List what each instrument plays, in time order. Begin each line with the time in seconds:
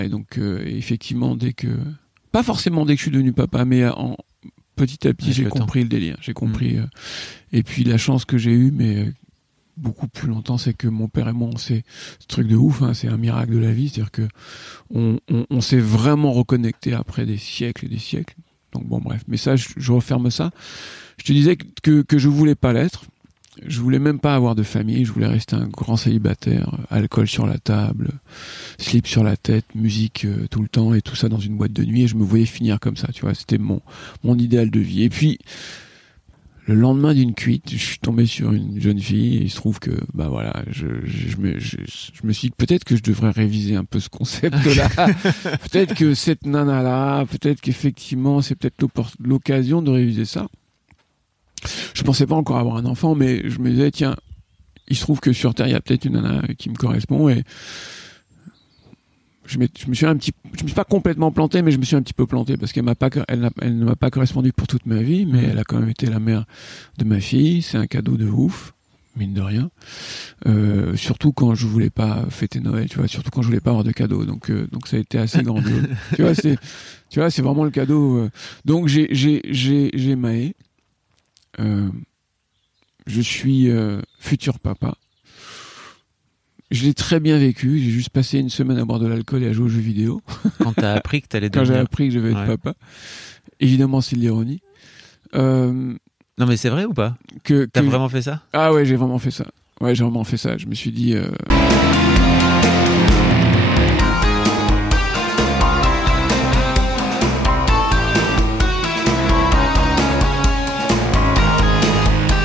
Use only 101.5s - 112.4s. Already playing: picked electric bass C2, distorted electric guitar C#3 G#3 C#4 E4, overdriven electric guitar C#3 G#3 C#4, lead electric guitar E4 E5
101.50 distorted electric guitar C#3 G#3 C#4
101.69 distorted electric guitar C#3 G#3 C#4 E4, snare, ride
101.82 picked electric bass E2
101.93 distorted electric guitar C#3 G#3 C#4 E4, lead electric guitar F4 F5, ride
102.15 picked electric bass F2, distorted electric guitar F2 C3 F3 G#3 C4 F4, kick, ride
102.38 distorted electric guitar F2 F3 G#3 C4 F4, ride
102.42 distorted electric guitar C3 F3
102.62 picked electric bass F2, distorted electric guitar F2 C3 F3 G#3 C4 F4, snare, ride
102.84 distorted electric guitar F2 C3 F3 G#3 C4 F4, ride
102.89 distorted electric guitar F3
102.97 picked electric bass G#2
103.07 distorted electric guitar F2 C3 F3 G#3 C4 F4, kick, snare
103.12 distorted electric guitar F3
103.31 picked electric bass E2, distorted electric guitar F2 C3 F3 G#3 C4 F4, high tom
103.42 high tom
103.53 distorted electric guitar F2 C3 F3 G#3 C4 F4, picked electric bass A#2, mid tom
103.76 distorted electric guitar F2 C3 F3 G#3 C4 F4, picked electric bass G#2, floor tom
103.88 floor tom
103.99 picked electric bass G#2, clean electric guitar G#2 D#3 G#3, lead electric guitar A#4 A#5, kick, ride
104.22 picked electric bass G#2, clean electric guitar G#2 D#3, lead electric guitar G#4 G#5, kick, ride
104.45 clean electric guitar G#2 D#3, snare, ride
104.58 picked electric bass G#2
104.68 picked electric bass G#2, clean electric guitar G#2 D#3, kick, ride
104.91 clean electric guitar G#2 D#3, lead electric guitar G4 G5, kick, ride
105.14 clean electric guitar G#2 D#3, lead electric guitar F4 F5, snare, ride
105.27 snare
105.38 picked electric bass C#2, clean electric guitar G#2 D#3, snare, ride
105.60 clean electric guitar G#2 D#3 G#3, kick, ride
105.83 picked electric bass C2, clean electric guitar C3 G3 C4, lead electric guitar E4 E5, kick, ride
106.06 picked electric bass C2, clean electric guitar C3 G3, lead electric guitar E4 E5, kick, ride
106.29 clean electric guitar C3 G3, lead electric guitar C4 C5, snare, ride
106.42 picked electric bass C2
106.52 picked electric bass C3, clean electric guitar C3 G3, lead electric guitar C4 C5, kick, ride
106.76 clean electric guitar C3 G3, kick, ride
106.98 clean electric guitar C3 G3, lead electric guitar A#4, ride
107.10 snare
107.21 picked electric bass C2, clean electric guitar C3 G3, snare, ride
107.45 clean electric guitar C3 G3 C4, kick, ride
107.67 picked electric bass A1, clean electric guitar A2 E3 A3, lead electric guitar A4 A5, kick, ride
107.91 picked electric bass A1, clean electric guitar A2 E3, lead electric guitar G4 G5, kick, ride
108.14 clean electric guitar A2 E3, snare, ride
108.28 picked electric bass A1
108.37 clean electric guitar A2 E3, picked electric bass A2, kick, ride
108.60 clean electric guitar A2 E3, lead electric guitar F#4 F#5, kick, ride
108.83 clean electric guitar A2 E3, lead electric guitar E4 E5, ride
108.96 snare
109.06 picked electric bass C2, clean electric guitar A2 E3, snare, ride
109.29 clean electric guitar A2 E3 A3, kick, ride
109.51 picked electric bass C#2, clean electric guitar C#3 G#3 C#4, lead electric guitar D#4 D#5, kick, ride
109.75 picked electric bass C#2, clean electric guitar C#3 G#3, kick, ride
109.79 lead electric guitar D#4 D#5
109.97 clean electric guitar C#3 G#3, lead electric guitar C#4 C#5, snare, ride
110.10 picked electric bass C#2
110.21 clean electric guitar C#3 G#3, picked electric bass C#3, lead electric guitar C#4 C#5, kick, ride
110.44 clean electric guitar C#3 G#3, kick, ride
110.67 clean electric guitar C#3 G#3, ride
110.79 snare
110.89 picked electric bass A#1, clean electric guitar C#3 G#3, snare, ride
111.13 picked electric bass G#1, clean electric guitar C#3 G#3 C#4, kick, ride
111.36 picked electric bass G#1, clean electric guitar G#2 D#3 G#3, distorted electric guitar G#2 D#3, lead electric guitar A#4 A#5, kick, ride
111.40 distorted electric guitar G#3
111.58 picked electric bass G#1, clean electric guitar G#2 D#3, kick, ride
111.62 lead electric guitar G#4 G#5
111.82 clean electric guitar G#2 D#3, snare, ride
111.94 picked electric bass G#1
112.06 picked electric bass G#2, clean electric guitar G#2 D#3, kick, ride
112.29 distorted electric guitar G#2 D#3 G#3, clean electric guitar G#2 D#3, lead electric guitar G4 G5, kick, ride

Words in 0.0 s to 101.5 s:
Et donc euh, effectivement, dès que, pas forcément dès que je suis devenu papa, mais en petit à petit, j'ai temps. compris le délire. J'ai compris. euh, et puis la chance que j'ai eue, mais beaucoup plus longtemps, c'est que mon père et moi, on s'est ce truc de ouf. Hein, c'est un miracle de la vie, c'est-à-dire que on, s'est vraiment reconnecté après des siècles et des siècles. Donc bon, bref. Mais ça, je, referme ça. Je te disais que, que, je voulais pas l'être. Je voulais même pas avoir de famille. Je voulais rester un grand célibataire, alcool sur la table, slip sur la tête, musique euh, tout le temps et tout ça dans une boîte de nuit. Et je me voyais finir comme ça. Tu vois, c'était mon mon idéal de vie. Et puis le lendemain d'une cuite, je suis tombé sur une jeune fille et il se trouve que bah voilà, je, je, je me je, je me suis dit peut-être que je devrais réviser un peu ce concept-là. peut-être que cette nana-là, peut-être qu'effectivement c'est peut-être l'occasion de réviser ça. Je pensais pas encore avoir un enfant, mais je me disais tiens, il se trouve que sur Terre il y a peut-être une nana qui me correspond et je, je me suis un petit, je me suis pas complètement planté, mais je me suis un petit peu planté parce qu'elle m'a pas, elle, n'a- elle ne m'a pas correspondu pour toute ma vie, mais Mhm. elle a quand même été la mère de ma fille. C'est un cadeau de ouf, mine de rien. Euh, surtout quand je voulais pas fêter Noël, tu vois, surtout quand je voulais pas avoir de cadeau. Donc, euh, donc ça a été assez grandiose. tu vois, c'est, tu vois, c'est vraiment le cadeau. euh. Donc j'ai, j'ai, j'ai, j'ai Maë. Je suis futur papa. Je l'ai très bien vécu. J'ai juste passé une semaine à boire de l'alcool et à jouer aux jeux vidéo. Quand t'as appris que t'allais Quand j'ai devenir. appris que je vais être Ouais. papa. Évidemment, c'est de l'ironie. Euh, Non, mais c'est vrai ou pas que, T'as que- vraiment fait ça Ah ouais, j'ai vraiment fait ça. Ouais, j'ai vraiment fait ça. Je me suis dit, euh,